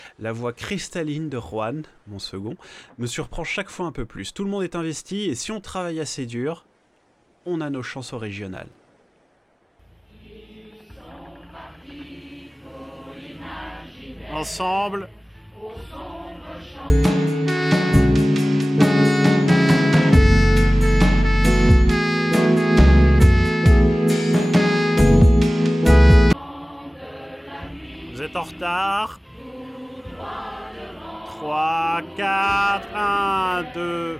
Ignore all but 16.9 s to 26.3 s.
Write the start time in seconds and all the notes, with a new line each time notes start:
Already playing: D#3 C#4 A4
17.04 snare, ride, shaker
17.28 shaker
17.48 F#4, ride, shaker
17.71 snare, ride, shaker
17.91 B1 D3 G#3 C#4 F#4, shaker
18.15 ride, shaker
18.36 ride, shaker
18.60 ride, shaker
18.78 D3 G#3 F#4, snare, ride
18.82 C#4 G#4, shaker
19.05 triangle, shaker
19.24 snare, ride, shaker
19.48 E4, snare, ride, shaker
19.69 snare, ride, shaker
19.93 snare, ride, shaker
20.10 F#1 E3 A3 A4, kick, ride, shaker
20.15 B3 A4
20.56 ride, shaker
20.81 A4, triangle, shaker
21.01 snare, ride, shaker
21.24 A4
21.44 E3 A3 B3 F#4, ride, triangle, shaker
21.69 kick, shaker
21.89 G#4, ride, shaker
22.31 E3 A3, snare, ride, shaker
22.35 B3 F#4
22.57 G#4, shaker
22.77 C#2, snare, ride, shaker
23.20 F#2 A4, kick, ride, shaker
23.45 shaker
23.63 E3 A3, kick, ride, shaker
23.68 B3 G#4
24.08 open hi-hat, shaker
24.33 snare, triangle, shaker
24.54 G#4, snare, ride, shaker
24.97 F#1 E3 A3 B3 G#4, ride, triangle, shaker
25.21 kick, shaker
25.42 ride, shaker
25.66 ride
25.83 C#2 E3 A3 B4, ride, shaker
25.87 B3 G#4
26.10 kick, shaker